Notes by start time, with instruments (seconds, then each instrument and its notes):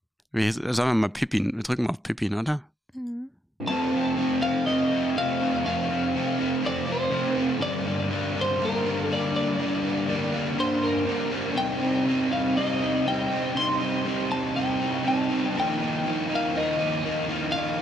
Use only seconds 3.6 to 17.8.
3.67 overdriven electric guitar F2 C3 F3 A3 C4, clean electric guitar A5
3.92 overdriven electric guitar F3 A3 C4
4.16 overdriven electric guitar C3 F3 A3 C4
4.40 overdriven electric guitar F3 A3 C4, clean electric guitar F5
4.65 overdriven electric guitar F2 C3 F3 A3 C4, clean electric guitar D#5
4.91 overdriven electric guitar F3 A3 C4
5.15 overdriven electric guitar C3 F3 A3 C4, clean electric guitar F5
5.39 overdriven electric guitar F3 A3 C4
5.63 overdriven electric guitar F2 C3 F3 A3 C4, clean electric guitar F5
5.89 overdriven electric guitar F3 A3 C4
6.13 overdriven electric guitar C3 F3 A3 C4
6.37 overdriven electric guitar F3 A3 C4
6.62 overdriven electric guitar F2 C3 F3 A3 C4
6.66 clean electric guitar D5
6.86 overdriven electric guitar F3 A3 C4
6.92 clean electric guitar C5
7.10 overdriven electric guitar C3 F3 A3 C4
7.35 overdriven electric guitar F3 A3 C4
7.59 overdriven electric guitar G2 D3 G3 A#3 D4, clean electric guitar D5
7.85 overdriven electric guitar G3 A#3 D4
8.09 overdriven electric guitar D3 G3 A#3 D4
8.35 overdriven electric guitar G3 A#3 D4
8.41 clean electric guitar C5
8.59 overdriven electric guitar G2 D3 G3 A#3 D4
8.65 clean electric guitar A#4
8.84 overdriven electric guitar G3 A#3 D4
9.01 clean electric guitar A4
9.08 overdriven electric guitar D3 G3 A#3 D4
9.13 clean electric guitar D5
9.33 overdriven electric guitar G3 A#3 D4, clean electric guitar D5
9.57 overdriven electric guitar G2 D3 G3 A#3 D4
9.83 overdriven electric guitar G3 A#3 D4
10.07 overdriven electric guitar D3 G3 A#3 D4
10.32 overdriven electric guitar G3 A#3 D4
10.57 overdriven electric guitar G2 D3 G3 A#3 D4, clean electric guitar C5
10.82 overdriven electric guitar G3 A#3 D4, clean electric guitar A#4
11.06 overdriven electric guitar D3 G3 A#3 D4
11.30 overdriven electric guitar G3 A#3 D4
11.54 overdriven electric guitar C3 G3 C4 D#4, clean electric guitar G5
11.80 overdriven electric guitar G3 C4 D#4
12.05 overdriven electric guitar C3 G3 C4 D#4
12.30 overdriven electric guitar G3 C4 D#4, clean electric guitar F5
12.56 overdriven electric guitar C3 G3 C4 D#4, clean electric guitar D#5
12.81 overdriven electric guitar G3 C4 D#4
13.06 overdriven electric guitar C3 G3 C4 D#4, clean electric guitar G5
13.30 overdriven electric guitar G3 C4 D#4
13.54 overdriven electric guitar C3 G3 C4 D#4, clean electric guitar C6
13.80 overdriven electric guitar G3 C4 D#4
14.04 overdriven electric guitar C3 G3 C4 D#4
14.30 overdriven electric guitar G3 C4 D#4, clean electric guitar A5
14.55 overdriven electric guitar C3 G3 C4 D#4, clean electric guitar G5
14.79 overdriven electric guitar G3 C4 D#4
15.04 overdriven electric guitar C3 G3 C4 D#4
15.08 clean electric guitar A5
15.29 overdriven electric guitar G3 C4 D#4
15.55 overdriven electric guitar D#3 F3 A#3 D#4
15.60 clean electric guitar G5
15.79 overdriven electric guitar F3 A#3 D#4
16.04 overdriven electric guitar D#3 F3 A#3 D#4
16.29 overdriven electric guitar F3 A#3 D#4
16.35 clean electric guitar F5
16.54 overdriven electric guitar D#3 F3 A#3 D#4, clean electric guitar D#5
16.79 overdriven electric guitar F3 A#3 D#4
17.04 overdriven electric guitar D#3 F3 A#3 D#4
17.28 overdriven electric guitar F3 A#3 D#4
17.52 overdriven electric guitar D#3 F3 A#3, clean electric guitar F5
17.56 overdriven electric guitar D#4
17.78 overdriven electric guitar D#4